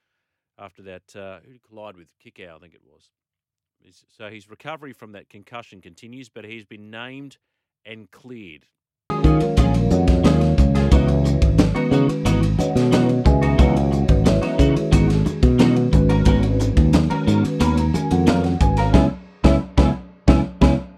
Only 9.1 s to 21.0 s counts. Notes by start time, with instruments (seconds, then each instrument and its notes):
Already playing: tine electric piano D#3 G#3 C#4 F#4 A#4, clean electric guitar F4 G#4
9.10 clean electric guitar C#4
9.24 fretless electric bass D#3, clean electric guitar F#3 C#4 F4 G#4, tine electric piano F4 A#4 C#5 F5, kick, hi-hat pedal
9.40 tine electric piano D#3 F#3 G#3 C#4 A#4, muted fretless electric bass stroke, muted clean electric guitar stroke, ride
9.57 fretless electric bass A#1, clean electric guitar F#3 C#4 F4 G#4, kick, hi-hat pedal, ride
9.74 muted clean electric guitar stroke, ride
9.90 fretless electric bass F2, tine electric piano F#4 C#5 D#5 F#5, muted clean electric guitar stroke, hi-hat pedal, high conga
10.07 kick, snare, ride
10.24 fretless electric bass D#2, tine electric piano D#3 F#3 G#3 C#4 F4 A#4 C#5 F5, clean electric guitar F#3 C#4 F4 G#4, snare, hi-hat pedal, ride, high conga
10.41 muted clean electric guitar stroke, snare, ride
10.58 fretless electric bass C#2, muted clean electric guitar stroke, kick, hi-hat pedal
10.75 clean electric guitar C#4 F4 G#4, snare, ride
10.91 fretless electric bass C#2, clean electric guitar E3 B3 D#4 F#4, tine electric piano E3 G#3 C#4 E4 F#4 B4 C#5 E5, kick, hi-hat pedal, ride, muted conga
11.08 muted clean electric guitar stroke, ride
11.25 muted clean electric guitar stroke, hi-hat pedal, muted conga
11.42 fretless electric bass G#1, kick, ride
11.58 muted clean electric guitar stroke, snare, hi-hat pedal, ride, high conga
11.75 tine electric piano D#3 G#3 C#4 F#4 B4, clean electric guitar B3 D#4 F#4, muted fretless electric bass stroke, ride
11.91 fretless electric bass C#3, clean electric guitar E3 B3 D#4 F#4, hi-hat pedal
12.08 muted clean electric guitar stroke, muted fretless electric bass stroke, ride
12.25 fretless electric bass G#1, clean electric guitar E3 B3 D#4 F#4, hi-hat pedal, ride, muted conga
12.41 muted clean electric guitar stroke, ride
12.58 tine electric piano D#3 G#3 C#4 F#4 B4 C#5 D#5 F#5, muted clean electric guitar stroke, hi-hat pedal, high conga
12.76 fretless electric bass B2, snare, ride
12.92 clean electric guitar E3 B3 D#4 F#4, snare, hi-hat pedal, ride, high conga
13.09 muted clean electric guitar stroke, ride
13.25 fretless electric bass C#2, tine electric piano D#3 G#3 C#4 F#4 G#4 B4 D#5 E5 G#5, muted clean electric guitar stroke, kick, hi-hat pedal, muted conga
13.42 clean electric guitar B3 D#4 F#4, ride
13.58 fretless electric bass C#2, clean electric guitar E3 B3 D#4 F#4, tine electric piano F#4 C#5 D#5 F#5, kick, hi-hat pedal, ride
13.75 muted clean electric guitar stroke, ride
13.91 muted clean electric guitar stroke, hi-hat pedal, muted conga
14.08 fretless electric bass G#1, tine electric piano E3 G#3 C#4 F#4 B4, kick, ride
14.25 tine electric piano E4 B4 C#5 E5, muted clean electric guitar stroke, snare, hi-hat pedal, ride, high conga
14.42 clean electric guitar B3 D#4 F#4, snare, ride
14.58 fretless electric bass C#3, clean electric guitar E3 B3 D#4 F#4, kick, hi-hat pedal
14.75 tine electric piano D#3 G#3 C#4 F#4 G#4, muted clean electric guitar stroke, muted fretless electric bass stroke, ride
14.91 fretless electric bass G#1, clean electric guitar E3 B3 D#4 F#4, kick, hi-hat pedal, ride, muted conga
15.08 muted clean electric guitar stroke, snare, ride
15.25 muted clean electric guitar stroke, hi-hat pedal, high conga
15.43 fretless electric bass B2, kick, ride
15.59 tine electric piano D#3 G#3 C#4 F#4 B4, clean electric guitar E3 B3 D#4 F#4, snare, hi-hat pedal, ride, high conga
15.76 muted clean electric guitar stroke, ride
15.92 fretless electric bass G#1, tine electric piano D#3 G#3 C#4 F#4 B4, muted clean electric guitar stroke, kick, hi-hat pedal
16.09 clean electric guitar C#4 F#4 A#4, ride
16.25 fretless electric bass G#1, clean electric guitar B3 C#4 F#4 A#4, kick, hi-hat pedal, ride
16.43 muted clean electric guitar stroke, ride
16.60 muted clean electric guitar stroke, hi-hat pedal, muted conga
16.77 fretless electric bass D#2, kick, ride
16.93 muted clean electric guitar stroke, snare, hi-hat pedal, ride, high conga
17.10 tine electric piano D#3 G#3 C#4 F#4 B4, clean electric guitar C#4 F#4 A#4, muted fretless electric bass stroke, ride
17.27 fretless electric bass G#2, clean electric guitar B3 C#4 F#4 A#4, hi-hat pedal
17.43 muted clean electric guitar stroke, muted fretless electric bass stroke, ride
17.60 fretless electric bass D#2, clean electric guitar B3 C#4 F#4 A#4, tine electric piano B5, hi-hat pedal, ride, muted conga
17.77 tine electric piano A#5, muted clean electric guitar stroke, ride
17.94 tine electric piano D#3 G#3 C#4 F#4 A#4 G#5, muted clean electric guitar stroke, muted fretless electric bass stroke, hi-hat pedal, high conga
18.11 fretless electric bass F2, tine electric piano F#5, ride
18.27 clean electric guitar B3 C#4 F#4 A#4, tine electric piano F5, snare, hi-hat pedal, ride, high conga
18.44 tine electric piano F#5, muted clean electric guitar stroke, snare, ride
18.60 fretless electric bass G#1, tine electric piano D#3 G#3 C#4 F#4 B4 G#5, muted clean electric guitar stroke, kick, hi-hat pedal, muted conga
18.77 clean electric guitar C#4 F#4 A#4, tine electric piano F5, snare, ride
18.93 fretless electric bass C#2, clean electric guitar B3 C#4 E4, tine electric piano B3 C#4 E4 C#5 E5 G#5, kick, snare, high conga
19.44 fretless electric bass C#2, clean electric guitar B3 C#4 E4, tine electric piano B3 C#4 E4 C#5 E5 G#5, kick, snare, high conga
19.78 fretless electric bass C#2, clean electric guitar B3 C#4 E4, tine electric piano B3 C#4 E4 C#5 E5 G#5, kick, snare, high conga
20.28 fretless electric bass C#2, clean electric guitar B3 C#4 E4, tine electric piano B3 C#4 E4 C#5 E5 G#5, kick, snare, high conga
20.61 fretless electric bass C#2, clean electric guitar B3 C#4 E4, tine electric piano B3 C#4 E4 C#5 E5 G#5, kick, snare, high conga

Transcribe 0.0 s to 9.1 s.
After that, uh, who collide with Kikau, I think it was. So his recovery from that concussion continues, but he's been named and cleared.